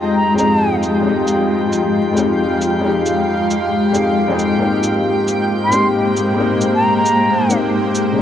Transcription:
Already playing: felt piano F2 G#3 C4 D#4 G4, ambient pad G#3 F4 D#5 G5, synth texture G4 G5
0.16 flute A#5
0.34 felt piano F2 G#3 C4
0.38 felt piano D#4 G4, flute A#5, cabasa
0.83 cabasa
1.01 felt piano F2 G#3 C4
1.05 felt piano D#4 G4, ambient pad F5
1.27 cabasa
1.72 cabasa
2.13 felt piano F2 G#3
2.17 felt piano C4 D#4, cabasa
2.21 felt piano G4
2.61 cabasa
2.79 felt piano F2 G#3
2.83 felt piano C4 D#4 G4
3.06 cabasa
3.50 cabasa
3.92 felt piano F2 G#3 C4 D#4, cabasa
3.96 felt piano G4
4.28 felt piano F2 G#3 C4 D#4
4.32 felt piano G#4
4.39 cabasa
4.56 felt piano G#2 A#3 C4
4.61 ambient pad G#3 A#3 C5, felt piano D#4 G4
4.83 cabasa
5.28 cabasa
5.64 felt piano G#2, flute C6
5.70 felt piano A#3 C4 D#4, cabasa
5.75 felt piano G4
6.17 cabasa
6.34 felt piano G#2 A#3 C4
6.40 felt piano D#4 G4
6.61 cabasa
6.75 flute A#5
6.97 flute A#5
7.06 cabasa
7.46 felt piano G#2 A#3 C4
7.50 felt piano D#4 G4, cabasa
7.95 cabasa
8.13 felt piano C#3 G#3 C4

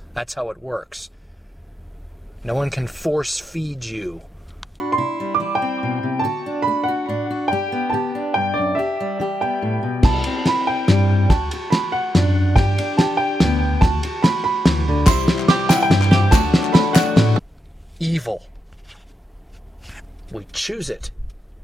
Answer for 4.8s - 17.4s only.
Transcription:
Already playing: steel-string acoustic guitar A2 D4 F#4, upright piano B5
4.92 upright piano C6
4.98 steel-string acoustic guitar C3 E4
5.20 steel-string acoustic guitar G3
5.35 upright piano D6
5.40 steel-string acoustic guitar E3 E4
5.55 upright piano G5
5.62 steel-string acoustic guitar C4
5.83 steel-string acoustic guitar B2
6.03 steel-string acoustic guitar C3
6.19 upright piano A5
6.24 steel-string acoustic guitar D3 F#4
6.46 steel-string acoustic guitar D4
6.62 upright piano B5
6.67 steel-string acoustic guitar A3 F#4
6.84 upright piano F#5
6.88 steel-string acoustic guitar F#4
7.08 steel-string acoustic guitar A2 D4
7.31 steel-string acoustic guitar F#4
7.48 steel-string acoustic guitar G2, upright piano G5
7.53 steel-string acoustic guitar G4
7.72 steel-string acoustic guitar B3
7.90 steel-string acoustic guitar D3, upright piano A5
7.94 steel-string acoustic guitar G4
8.15 steel-string acoustic guitar D4
8.34 steel-string acoustic guitar G2, upright piano G5
8.54 steel-string acoustic guitar F#2, upright piano D5
8.75 steel-string acoustic guitar E2, upright piano E5
8.79 steel-string acoustic guitar G4
9.00 steel-string acoustic guitar G3
9.20 steel-string acoustic guitar E3 G4
9.41 steel-string acoustic guitar B3, upright piano G5
9.62 steel-string acoustic guitar A2
9.83 steel-string acoustic guitar B2
10.03 tine electric piano C2, steel-string acoustic guitar C3 E4, upright piano A5, kick, snare, crash
10.24 steel-string acoustic guitar C4, ride
10.46 steel-string acoustic guitar E3 E4, upright piano B5, snare, ride
10.67 upright piano G5
10.88 steel-string acoustic guitar G2 G3, tine electric piano G2, snare, ride
11.30 steel-string acoustic guitar D3 F#4, upright piano A5, kick, snare, ride
11.51 steel-string acoustic guitar F#4, ride
11.70 steel-string acoustic guitar A3 F#4, upright piano B5, snare, ride
11.92 upright piano F#5
12.15 tine electric piano F#2, steel-string acoustic guitar A2 D4, snare, ride
12.56 tine electric piano G2, steel-string acoustic guitar G2 G4, upright piano G5, kick, snare, ride
12.78 steel-string acoustic guitar D4, ride
12.97 steel-string acoustic guitar D3 G4, upright piano A5, snare, ride
13.17 upright piano G5
13.40 tine electric piano D2, steel-string acoustic guitar G2 B3, snare, ride
13.81 tine electric piano D2, steel-string acoustic guitar D3 F#4, upright piano A5, kick, snare, ride
14.03 steel-string acoustic guitar F#4, ride
14.23 steel-string acoustic guitar A3 F#4, upright piano B5, snare, ride
14.44 upright piano B5
14.66 tine electric piano D2, steel-string acoustic guitar E3, snare, ride
14.88 steel-string acoustic guitar D3
15.06 tine electric piano C2, grand piano C2 C3 G3 E4 C5 E5, harmonium C3 G3 E4, steel-string acoustic guitar C3 E3 G3 C4 G4, five-string banjo E4, upright piano C6, kick, snare, clap, ride, tambourine
15.28 grand piano G3 E4 C5 E5, snare, ride
15.39 clap
15.48 steel-string acoustic guitar E3 G3 C4 G4, grand piano G3 E4 C5 E5, five-string banjo G4, upright piano D6, snare, ride
15.60 clap
15.69 grand piano G3 E4 C5 E5, five-string banjo E4, upright piano G5, snare, clap, tambourine
15.75 upright piano F#5
15.81 upright piano G5, clap
15.90 tine electric piano G2, steel-string acoustic guitar E3 G3 C4 G4, grand piano G3 E4 C5 E5, snare, clap, ride
16.02 clap
16.11 grand piano G3 E4 C5 E5, steel-string acoustic guitar G3 C4 G4, five-string banjo G4, snare
16.31 tine electric piano D2, grand piano D2 D3 F#3 D4 A4 D5, steel-string acoustic guitar D3 A3 D4 F#4, harmonium D3 A3 F#4, five-string banjo F#4, upright piano A5, kick, snare, clap, ride, tambourine
16.54 grand piano F#3 D4 A4 D5, snare, ride
16.63 clap
16.73 steel-string acoustic guitar D3 A3 D4, five-string banjo A4, grand piano A4 D5, upright piano B5, snare, ride
16.77 grand piano F#3 D4, steel-string acoustic guitar F#4
16.85 clap
16.93 grand piano F#3 D4 A4, five-string banjo F#4, upright piano F#5, snare, clap, tambourine
16.97 grand piano D5
17.06 clap
17.16 tine electric piano A2, steel-string acoustic guitar D3 A3 D4 F#4, grand piano F#3 D4 A4, snare, clap, ride
17.36 five-string banjo A4

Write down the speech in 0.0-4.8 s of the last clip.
That's how it works. No one can force feed you